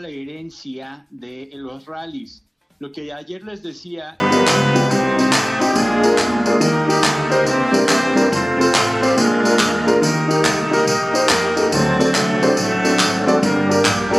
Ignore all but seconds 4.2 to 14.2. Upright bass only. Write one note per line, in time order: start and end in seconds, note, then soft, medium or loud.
4.20 4.41 G1 loud
4.47 4.83 C#2 medium
4.90 5.27 C2 loud
5.33 5.69 A1 medium
5.75 6.12 A#1 loud
6.18 6.54 E2 loud
6.61 6.97 D#2 loud
7.03 7.46 D2 loud
7.46 7.82 C2 loud
7.90 8.26 E2 loud
8.32 8.68 F1 loud
8.75 9.11 A1 medium
9.17 9.53 A#1 loud
9.59 9.96 E2 loud
10.02 10.38 D#2 loud
10.44 10.81 C2 medium
10.87 11.23 A#1 loud
11.30 11.66 F2 loud
11.72 12.08 D2 loud
12.15 12.51 C2 medium
12.57 12.93 A1 loud
13.00 13.36 G#1 loud
13.43 13.85 G1 loud
13.85 14.19 A#1 loud